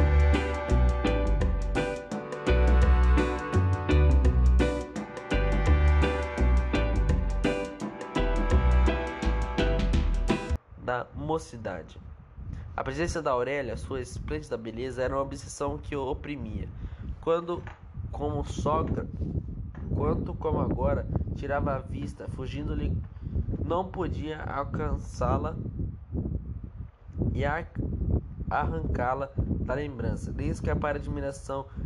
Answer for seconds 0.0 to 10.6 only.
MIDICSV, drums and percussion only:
0, 0, Header, 1, 2, 480
1, 0, Start_track
1, 0, Key_signature, 1, "major"
1, 0, Tempo, 711744
1, 1426, Time_signature, 4, 2, 24, 8
1, 7120, End_track
2, 0, Start_track
2, 0, Title_t, "Drums"
2, 133, Note_on_c, 9, 42, 55
2, 200, Note_off_c, 9, 42, 0
2, 223, Note_on_c, 9, 60, 50
2, 223, Note_on_c, 9, 61, 69
2, 228, Note_on_c, 9, 46, 60
2, 290, Note_off_c, 9, 60, 0
2, 290, Note_off_c, 9, 61, 0
2, 296, Note_off_c, 9, 46, 0
2, 367, Note_on_c, 9, 42, 58
2, 435, Note_off_c, 9, 42, 0
2, 461, Note_on_c, 9, 60, 75
2, 470, Note_on_c, 9, 42, 105
2, 529, Note_off_c, 9, 60, 0
2, 537, Note_off_c, 9, 42, 0
2, 600, Note_on_c, 9, 42, 58
2, 668, Note_off_c, 9, 42, 0
2, 722, Note_on_c, 9, 42, 79
2, 789, Note_off_c, 9, 42, 0
2, 856, Note_on_c, 9, 42, 44
2, 923, Note_off_c, 9, 42, 0
2, 946, Note_on_c, 9, 36, 114
2, 952, Note_on_c, 9, 42, 104
2, 954, Note_on_c, 9, 37, 112
2, 1013, Note_off_c, 9, 36, 0
2, 1019, Note_off_c, 9, 42, 0
2, 1022, Note_off_c, 9, 37, 0
2, 1091, Note_on_c, 9, 42, 59
2, 1158, Note_off_c, 9, 42, 0
2, 1181, Note_on_c, 9, 46, 87
2, 1182, Note_on_c, 9, 61, 83
2, 1248, Note_off_c, 9, 46, 0
2, 1249, Note_off_c, 9, 61, 0
2, 1323, Note_on_c, 9, 42, 64
2, 1390, Note_off_c, 9, 42, 0
2, 1426, Note_on_c, 9, 60, 80
2, 1427, Note_on_c, 9, 42, 90
2, 1494, Note_off_c, 9, 42, 0
2, 1494, Note_off_c, 9, 60, 0
2, 1567, Note_on_c, 9, 42, 59
2, 1568, Note_on_c, 9, 37, 70
2, 1635, Note_off_c, 9, 37, 0
2, 1635, Note_off_c, 9, 42, 0
2, 1663, Note_on_c, 9, 42, 91
2, 1730, Note_off_c, 9, 42, 0
2, 1804, Note_on_c, 9, 42, 56
2, 1806, Note_on_c, 9, 60, 79
2, 1871, Note_off_c, 9, 42, 0
2, 1874, Note_off_c, 9, 60, 0
2, 1899, Note_on_c, 9, 42, 98
2, 1901, Note_on_c, 9, 60, 65
2, 1907, Note_on_c, 9, 37, 127
2, 1908, Note_on_c, 9, 36, 119
2, 1966, Note_off_c, 9, 42, 0
2, 1968, Note_off_c, 9, 60, 0
2, 1974, Note_off_c, 9, 37, 0
2, 1976, Note_off_c, 9, 36, 0
2, 2046, Note_on_c, 9, 42, 51
2, 2114, Note_off_c, 9, 42, 0
2, 2138, Note_on_c, 9, 60, 53
2, 2138, Note_on_c, 9, 61, 68
2, 2144, Note_on_c, 9, 46, 59
2, 2206, Note_off_c, 9, 60, 0
2, 2206, Note_off_c, 9, 61, 0
2, 2211, Note_off_c, 9, 46, 0
2, 2284, Note_on_c, 9, 42, 57
2, 2351, Note_off_c, 9, 42, 0
2, 2378, Note_on_c, 9, 60, 80
2, 2385, Note_on_c, 9, 42, 110
2, 2446, Note_off_c, 9, 60, 0
2, 2453, Note_off_c, 9, 42, 0
2, 2517, Note_on_c, 9, 42, 58
2, 2584, Note_off_c, 9, 42, 0
2, 2637, Note_on_c, 9, 42, 79
2, 2704, Note_off_c, 9, 42, 0
2, 2773, Note_on_c, 9, 42, 47
2, 2840, Note_off_c, 9, 42, 0
2, 2862, Note_on_c, 9, 36, 118
2, 2864, Note_on_c, 9, 42, 101
2, 2866, Note_on_c, 9, 37, 118
2, 2929, Note_off_c, 9, 36, 0
2, 2931, Note_off_c, 9, 42, 0
2, 2934, Note_off_c, 9, 37, 0
2, 3008, Note_on_c, 9, 42, 61
2, 3075, Note_off_c, 9, 42, 0
2, 3096, Note_on_c, 9, 46, 92
2, 3099, Note_on_c, 9, 61, 86
2, 3163, Note_off_c, 9, 46, 0
2, 3166, Note_off_c, 9, 61, 0
2, 3243, Note_on_c, 9, 42, 67
2, 3310, Note_off_c, 9, 42, 0
2, 3343, Note_on_c, 9, 60, 81
2, 3346, Note_on_c, 9, 42, 89
2, 3411, Note_off_c, 9, 60, 0
2, 3414, Note_off_c, 9, 42, 0
2, 3487, Note_on_c, 9, 37, 72
2, 3487, Note_on_c, 9, 42, 58
2, 3554, Note_off_c, 9, 37, 0
2, 3554, Note_off_c, 9, 42, 0
2, 3578, Note_on_c, 9, 42, 96
2, 3587, Note_on_c, 9, 37, 71
2, 3646, Note_off_c, 9, 42, 0
2, 3655, Note_off_c, 9, 37, 0
2, 3723, Note_on_c, 9, 42, 54
2, 3725, Note_on_c, 9, 60, 82
2, 3790, Note_off_c, 9, 42, 0
2, 3792, Note_off_c, 9, 60, 0
2, 3815, Note_on_c, 9, 42, 106
2, 3817, Note_on_c, 9, 60, 66
2, 3823, Note_on_c, 9, 37, 127
2, 3826, Note_on_c, 9, 36, 126
2, 3883, Note_off_c, 9, 42, 0
2, 3884, Note_off_c, 9, 60, 0
2, 3890, Note_off_c, 9, 37, 0
2, 3893, Note_off_c, 9, 36, 0
2, 3964, Note_on_c, 9, 42, 55
2, 4031, Note_off_c, 9, 42, 0
2, 4058, Note_on_c, 9, 60, 55
2, 4058, Note_on_c, 9, 61, 67
2, 4059, Note_on_c, 9, 46, 60
2, 4125, Note_off_c, 9, 60, 0
2, 4125, Note_off_c, 9, 61, 0
2, 4126, Note_off_c, 9, 46, 0
2, 4199, Note_on_c, 9, 42, 59
2, 4266, Note_off_c, 9, 42, 0
2, 4300, Note_on_c, 9, 42, 99
2, 4301, Note_on_c, 9, 60, 77
2, 4367, Note_off_c, 9, 42, 0
2, 4368, Note_off_c, 9, 60, 0
2, 4431, Note_on_c, 9, 42, 55
2, 4499, Note_off_c, 9, 42, 0
2, 4553, Note_on_c, 9, 42, 85
2, 4620, Note_off_c, 9, 42, 0
2, 4692, Note_on_c, 9, 42, 45
2, 4759, Note_off_c, 9, 42, 0
2, 4781, Note_on_c, 9, 36, 114
2, 4782, Note_on_c, 9, 42, 105
2, 4785, Note_on_c, 9, 37, 121
2, 4848, Note_off_c, 9, 36, 0
2, 4850, Note_off_c, 9, 42, 0
2, 4852, Note_off_c, 9, 37, 0
2, 4924, Note_on_c, 9, 42, 58
2, 4991, Note_off_c, 9, 42, 0
2, 5016, Note_on_c, 9, 46, 93
2, 5022, Note_on_c, 9, 61, 79
2, 5083, Note_off_c, 9, 46, 0
2, 5089, Note_off_c, 9, 61, 0
2, 5157, Note_on_c, 9, 42, 59
2, 5225, Note_off_c, 9, 42, 0
2, 5261, Note_on_c, 9, 42, 89
2, 5270, Note_on_c, 9, 60, 78
2, 5328, Note_off_c, 9, 42, 0
2, 5337, Note_off_c, 9, 60, 0
2, 5402, Note_on_c, 9, 42, 61
2, 5403, Note_on_c, 9, 37, 66
2, 5470, Note_off_c, 9, 37, 0
2, 5470, Note_off_c, 9, 42, 0
2, 5497, Note_on_c, 9, 42, 96
2, 5565, Note_off_c, 9, 42, 0
2, 5638, Note_on_c, 9, 42, 59
2, 5647, Note_on_c, 9, 60, 79
2, 5705, Note_off_c, 9, 42, 0
2, 5714, Note_off_c, 9, 60, 0
2, 5733, Note_on_c, 9, 42, 99
2, 5741, Note_on_c, 9, 37, 127
2, 5744, Note_on_c, 9, 36, 125
2, 5745, Note_on_c, 9, 60, 72
2, 5801, Note_off_c, 9, 42, 0
2, 5808, Note_off_c, 9, 37, 0
2, 5811, Note_off_c, 9, 36, 0
2, 5812, Note_off_c, 9, 60, 0
2, 5877, Note_on_c, 9, 42, 52
2, 5944, Note_off_c, 9, 42, 0
2, 5978, Note_on_c, 9, 42, 80
2, 5982, Note_on_c, 9, 60, 50
2, 5982, Note_on_c, 9, 61, 72
2, 6045, Note_off_c, 9, 42, 0
2, 6049, Note_off_c, 9, 60, 0
2, 6049, Note_off_c, 9, 61, 0
2, 6118, Note_on_c, 9, 42, 62
2, 6185, Note_off_c, 9, 42, 0
2, 6221, Note_on_c, 9, 42, 110
2, 6223, Note_on_c, 9, 38, 64
2, 6223, Note_on_c, 9, 60, 76
2, 6288, Note_off_c, 9, 42, 0
2, 6290, Note_off_c, 9, 38, 0
2, 6290, Note_off_c, 9, 60, 0
2, 6351, Note_on_c, 9, 42, 59
2, 6419, Note_off_c, 9, 42, 0
2, 6463, Note_on_c, 9, 38, 85
2, 6469, Note_on_c, 9, 42, 84
2, 6530, Note_off_c, 9, 38, 0
2, 6537, Note_off_c, 9, 42, 0
2, 6604, Note_on_c, 9, 38, 75
2, 6608, Note_on_c, 9, 42, 45
2, 6672, Note_off_c, 9, 38, 0
2, 6675, Note_off_c, 9, 42, 0
2, 6698, Note_on_c, 9, 42, 101
2, 6700, Note_on_c, 9, 36, 115
2, 6702, Note_on_c, 9, 38, 98
2, 6766, Note_off_c, 9, 42, 0
2, 6767, Note_off_c, 9, 36, 0
2, 6769, Note_off_c, 9, 38, 0
2, 6841, Note_on_c, 9, 42, 58
2, 6908, Note_off_c, 9, 42, 0
2, 6932, Note_on_c, 9, 46, 93
2, 6943, Note_on_c, 9, 38, 111
2, 6944, Note_on_c, 9, 61, 84
2, 7000, Note_off_c, 9, 46, 0
2, 7011, Note_off_c, 9, 38, 0
2, 7012, Note_off_c, 9, 61, 0
2, 7078, Note_on_c, 9, 42, 61
2, 7080, Note_on_c, 9, 43, 98
2, 7120, Note_off_c, 9, 42, 0
2, 7120, Note_off_c, 9, 43, 0
2, 7120, End_track
0, 0, End_of_file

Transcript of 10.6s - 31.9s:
da mocidade. A presença da Aurélia, sua esplêndida beleza, era uma obsessão que o oprimia. Quando, como sogra, quanto como agora, tirava a vista, fugindo-lhe, não podia alcançá-la e arrancá-la da lembrança, nem escapar a admiração